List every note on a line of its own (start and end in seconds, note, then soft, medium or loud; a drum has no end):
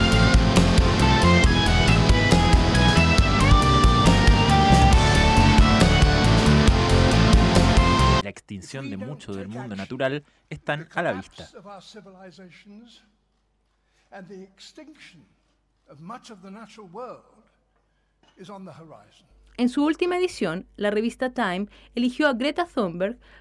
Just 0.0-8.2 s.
0.00 0.10 F2 medium
0.00 0.11 C3 loud
0.00 0.11 F3 medium
0.00 0.12 A3 medium
0.00 0.12 C4 medium
0.00 0.13 F4 medium
0.00 1.40 A4 medium
0.00 1.42 C5 medium
0.00 0.32 F5 loud
0.00 1.42 F5 medium
0.00 1.42 C6 medium
0.11 0.26 A1 medium
0.11 0.56 F2 medium
0.11 0.56 C3 medium
0.11 0.35 F3 medium
0.11 0.34 A3 medium
0.11 0.33 C4 loud
0.11 0.32 F4 loud
0.11 ride loud
0.33 0.47 A1 medium
0.33 0.78 F3 medium
0.33 0.78 A3 medium
0.33 0.77 C4 medium
0.33 0.76 F4 medium
0.33 kick loud
0.33 ride medium
0.56 0.70 F1 loud
0.56 snare loud
0.56 ride loud
0.77 0.91 F1 loud
0.77 0.97 F3 medium
0.77 0.98 A3 medium
0.77 0.99 C4 medium
0.77 1.00 F4 medium
0.77 kick loud
0.77 ride medium
0.99 1.13 C2 medium
0.99 1.42 F3 medium
0.99 1.42 A3 medium
0.99 1.43 C4 medium
0.99 1.43 F4 medium
0.99 1.24 A4 medium
0.99 ride loud
1.21 1.36 F2 medium
1.21 1.43 F3 medium
1.21 1.43 A3 medium
1.21 1.43 C4 medium
1.21 1.42 F4 medium
1.21 1.46 C5 medium
1.21 ride medium
1.42 1.57 E1 loud
1.42 1.85 E2 medium
1.42 1.86 B2 medium
1.42 1.67 E3 loud
1.42 1.65 G#3 loud
1.42 1.64 B3 loud
1.42 1.64 E4 loud
1.42 3.18 G#4 medium
1.42 3.18 B4 medium
1.42 3.17 E5 medium
1.42 3.17 B5 medium
1.42 kick loud
1.42 ride loud
1.46 1.67 G#5 loud
1.65 1.79 E1 medium
1.65 1.87 E3 medium
1.65 1.87 G#3 medium
1.65 1.88 B3 medium
1.65 1.88 E4 medium
1.65 1.89 F#5 loud
1.65 ride medium
1.87 2.01 A1 medium
1.87 2.31 E2 medium
1.87 2.31 B2 medium
1.87 2.10 E3 loud
1.87 2.10 G#3 loud
1.87 2.09 B3 loud
1.87 2.08 E4 loud
1.87 1.94 E5 medium
1.87 ride medium
2.09 2.23 G#1 medium
2.09 2.54 E3 medium
2.09 2.54 G#3 medium
2.09 2.53 B3 medium
2.09 2.52 E4 medium
2.09 2.31 B4 medium
2.09 kick medium
2.09 ride medium
2.31 2.45 E1 loud
2.31 2.52 G#4 medium
2.31 snare loud
2.31 ride loud
2.53 2.66 E1 loud
2.53 2.73 E3 medium
2.53 2.74 G#3 medium
2.53 2.76 B3 medium
2.53 2.76 E4 medium
2.53 kick medium
2.53 ride medium
2.74 2.88 B1 medium
2.74 3.17 E3 medium
2.74 3.18 G#3 medium
2.74 3.18 B3 medium
2.74 3.19 E4 medium
2.74 2.97 G#5 loud
2.74 ride loud
2.87 snare soft
2.96 3.10 E2 medium
2.96 3.18 E3 medium
2.96 3.18 G#3 medium
2.96 3.17 B3 medium
2.96 3.17 E4 medium
2.96 3.40 E5 loud
2.96 ride medium
3.17 3.32 G1 medium
3.17 3.61 G2 medium
3.17 3.61 D3 loud
3.17 3.41 G3 loud
3.17 3.40 A#3 medium
3.17 3.40 D4 loud
3.17 3.39 G4 loud
3.17 4.91 A#4 medium
3.17 4.91 D5 medium
3.17 4.91 G5 medium
3.17 6.64 D6 medium
3.17 kick loud
3.17 ride medium
3.40 3.54 G1 medium
3.40 3.61 G3 medium
3.40 3.62 A#3 medium
3.40 3.63 D4 medium
3.40 3.63 G4 medium
3.40 4.08 D5 loud
3.40 ride medium
3.51 kick medium
3.62 3.75 C2 medium
3.62 4.06 G2 medium
3.62 4.06 D3 medium
3.62 3.85 G3 loud
3.62 3.84 A#3 medium
3.62 3.84 D4 medium
3.62 3.82 G4 loud
3.62 ride medium
3.83 3.97 A#1 medium
3.83 4.29 G3 medium
3.83 4.28 A#3 medium
3.83 4.27 D4 medium
3.83 4.26 G4 medium
3.83 kick medium
3.83 ride medium
4.05 4.19 G1 medium
4.05 4.50 A#4 loud
4.05 snare loud
4.05 ride medium
4.27 4.41 G1 loud
4.27 4.48 G3 medium
4.27 4.48 A#3 medium
4.27 4.49 D4 medium
4.27 4.50 G4 medium
4.27 kick medium
4.27 ride medium
4.48 4.62 D2 medium
4.48 4.92 G3 medium
4.48 4.92 A#3 medium
4.48 4.92 D4 medium
4.48 4.93 G4 medium
4.48 ride loud
4.70 4.84 C2 medium
4.70 4.93 A#3 medium
4.70 4.92 D4 medium
4.70 4.91 G4 medium
4.70 snare medium
4.74 4.93 G3 medium
4.82 floor tom medium
4.92 5.07 D1 medium
4.92 5.35 D2 loud
4.92 5.36 A2 medium
4.92 5.16 D3 medium
4.92 5.16 A3 medium
4.92 5.13 F#4 loud
4.92 8.22 A4 medium
4.92 5.55 A4 medium
4.92 6.66 D5 medium
4.92 6.66 F#5 medium
4.92 kick loud
4.92 ride loud
4.92 crash loud
5.14 5.28 D1 medium
5.14 5.36 D3 medium
5.14 5.38 A3 medium
5.14 5.38 F#4 medium
5.14 ride medium
5.36 5.50 F#1 medium
5.36 5.80 D2 medium
5.36 5.81 A2 loud
5.36 5.59 D3 loud
5.36 5.59 A3 loud
5.36 5.56 F#4 loud
5.36 ride medium
5.57 5.72 F#1 medium
5.57 5.78 D2 medium
5.57 5.79 A2 loud
5.57 6.03 D3 medium
5.57 6.02 A3 medium
5.57 6.00 F#4 medium
5.57 5.82 E5 medium
5.57 kick medium
5.57 ride medium
5.79 5.94 D1 medium
5.79 6.22 D2 medium
5.79 6.23 A2 loud
5.79 6.23 D3 medium
5.79 6.22 F#5 medium
5.79 snare loud
5.79 ride loud
6.02 6.16 D1 loud
6.02 6.23 D3 medium
6.02 6.24 A3 medium
6.02 6.25 F#4 medium
6.02 kick medium
6.02 ride medium
6.23 6.37 A1 medium
6.23 6.43 D2 loud
6.23 6.66 A2 medium
6.23 6.67 D3 medium
6.23 6.67 A3 medium
6.23 6.67 F#4 medium
6.23 ride medium
6.36 snare soft
6.45 6.66 D2 medium
6.45 6.60 D2 medium
6.45 6.66 A2 medium
6.45 6.66 D3 loud
6.45 6.67 D3 medium
6.45 6.67 A3 medium
6.45 6.66 F#4 medium
6.45 ride medium
6.66 6.81 F1 medium
6.66 7.09 F2 loud
6.66 7.10 C3 loud
6.66 6.90 F3 medium
6.66 6.90 A3 loud
6.66 6.89 C4 loud
6.66 8.22 C5 medium
6.66 8.22 F5 medium
6.66 8.22 C6 medium
6.66 kick loud
6.66 ride loud
6.70 6.88 F4 loud
6.89 7.03 F1 medium
6.89 7.11 F3 medium
6.89 7.12 A3 medium
6.89 7.12 C4 medium
6.89 7.12 F4 medium
6.89 ride medium
7.11 7.25 A1 medium
7.11 7.55 F2 medium
7.11 7.55 C3 medium
7.11 7.34 F3 medium
7.11 7.33 A3 loud
7.11 7.32 C4 medium
7.11 7.31 F4 loud
7.11 ride loud
7.32 7.46 A1 medium
7.32 7.52 F2 loud
7.32 7.53 C3 loud
7.32 7.78 F3 medium
7.32 7.77 A3 medium
7.32 7.76 C4 medium
7.32 7.75 F4 medium
7.32 kick medium
7.32 ride medium
7.54 7.69 F1 loud
7.54 7.96 F2 loud
7.54 7.97 C3 loud
7.54 7.97 F3 loud
7.54 snare loud
7.54 ride loud
7.76 7.90 F1 loud
7.76 7.97 F3 medium
7.76 7.98 A3 medium
7.76 7.99 C4 medium
7.76 8.00 F4 medium
7.76 8.22 C5 loud
7.76 kick medium
7.76 ride medium
7.97 8.12 C2 medium
7.97 8.18 F2 loud
7.97 8.18 C3 loud
7.97 8.22 F3 medium
7.97 8.22 A3 medium
7.97 8.22 C4 medium
7.97 8.22 F4 medium
7.97 ride loud